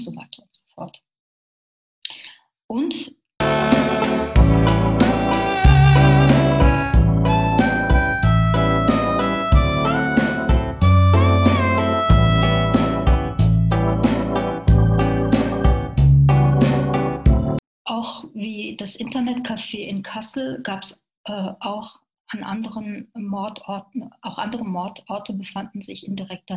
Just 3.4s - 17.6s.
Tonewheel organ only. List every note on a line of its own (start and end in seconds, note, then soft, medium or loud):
3.40 4.18 F#3 medium
3.40 4.18 A3 medium
3.40 4.18 C4 medium
3.40 4.19 F#4 medium
4.35 5.40 G3 medium
4.35 5.40 B3 medium
4.35 5.41 C#4 medium
4.35 5.40 E4 loud
5.96 6.75 G3 medium
5.96 6.75 B3 medium
5.96 6.76 C#4 medium
5.96 6.76 E4 loud
6.93 7.98 G3 medium
6.93 7.98 B3 medium
6.93 7.98 C#4 medium
6.93 7.99 E4 medium
8.54 9.34 G3 medium
8.54 9.34 B3 medium
8.54 9.34 C#4 medium
8.54 9.35 E4 medium
9.52 10.56 F#3 medium
9.52 10.56 A3 medium
9.52 10.56 C4 medium
9.52 10.57 E4 medium
11.13 11.92 F#3 medium
11.13 11.93 A3 medium
11.13 11.93 C4 medium
11.13 11.93 E4 medium
12.09 13.14 G3 medium
12.09 13.15 B3 medium
12.09 13.15 C#4 medium
12.09 13.15 E4 medium
13.71 14.50 G3 medium
13.71 14.50 B3 medium
13.71 14.51 C#4 medium
13.71 14.51 E4 medium
14.67 15.72 G3 medium
14.67 15.72 B3 medium
14.67 15.73 C#4 medium
14.67 15.73 G4 medium
16.29 17.08 G3 medium
16.29 17.08 B3 medium
16.29 17.08 C#4 medium
16.29 17.09 F#4 medium
17.26 17.59 F#3 medium
17.26 17.59 A3 medium
17.26 17.59 C4 medium
17.26 17.59 E4 medium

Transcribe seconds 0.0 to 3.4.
so weiter und so fort. Und